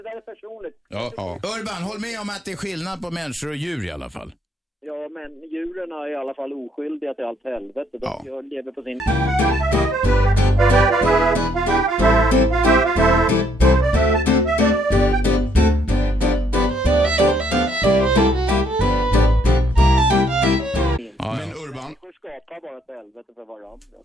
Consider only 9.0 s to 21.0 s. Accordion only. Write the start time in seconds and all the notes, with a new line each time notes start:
9.07 G5
9.26 F#5
9.39 G5
9.51 A5
9.61 E5
9.73 D#5
9.91 C5
10.06 B4
10.24 G4
10.58 F4 B4 D5 F5
10.72 G4 B4 D5 G5
10.90 F4 B4 D5 F5
11.04 E4 G#4 B4 E5
11.55 F4 F5
11.68 G4 G5
11.88 F4 F5
12.01 E4 A4 C5 E5
12.51 F4 F5
12.65 G4 C5 E5 G5
12.85 F4 F5
12.98 E4 A4 C5 E5
13.62 C5
13.82 D5
13.96 E5
14.14 A5
14.46 E5
14.60 D5
15.12 G5